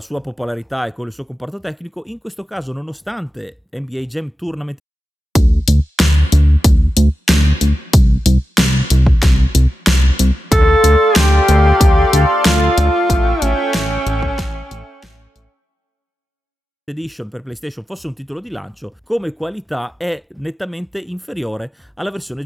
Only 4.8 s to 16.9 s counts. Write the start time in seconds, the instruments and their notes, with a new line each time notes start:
5.35 analog synth bass D2, kick, closed hi-hat
5.68 analog synth bass D2, closed hi-hat
6.00 analog synth bass D2, snare, closed hi-hat
6.32 analog synth bass D2, closed hi-hat
6.64 analog synth bass D2, kick, closed hi-hat
6.97 analog synth bass D2, closed hi-hat
7.29 analog synth bass D2, snare, closed hi-hat
7.61 analog synth bass D2, closed hi-hat
7.93 analog synth bass C2, kick, closed hi-hat
8.26 analog synth bass C2, closed hi-hat
8.58 analog synth bass C2, snare, closed hi-hat
8.90 analog synth bass C2, closed hi-hat
9.06 kick
9.23 analog synth bass C2, kick, snare, closed hi-hat
9.55 analog synth bass C2, closed hi-hat
9.87 analog synth bass C2, snare, closed hi-hat
10.19 analog synth bass C2, closed hi-hat
10.52 analog synth bass D2, analog synth pad A4 D5 F5 C6, alto saxophone A4, kick, closed hi-hat
10.84 analog synth bass D2, closed hi-hat
11.16 analog synth bass D2, alto saxophone G4, snare, closed hi-hat
11.48 analog synth bass D2, closed hi-hat
11.81 analog synth bass D2, kick, closed hi-hat
12.13 analog synth bass D2, closed hi-hat
12.45 analog synth bass D2, alto saxophone F4, snare, closed hi-hat
12.78 analog synth bass D2, closed hi-hat
13.10 analog synth bass A1, analog synth pad E5 G5 C#6, kick, closed hi-hat
13.42 analog synth bass A1, alto saxophone C#4, closed hi-hat
13.74 analog synth bass A1, snare, closed hi-hat
14.06 analog synth bass A1, closed hi-hat
14.22 kick
14.39 analog synth bass A1, kick, snare, closed hi-hat
14.71 analog synth bass A1, closed hi-hat
15.03 analog synth bass A1, snare, closed hi-hat
15.35 analog synth bass A1, closed hi-hat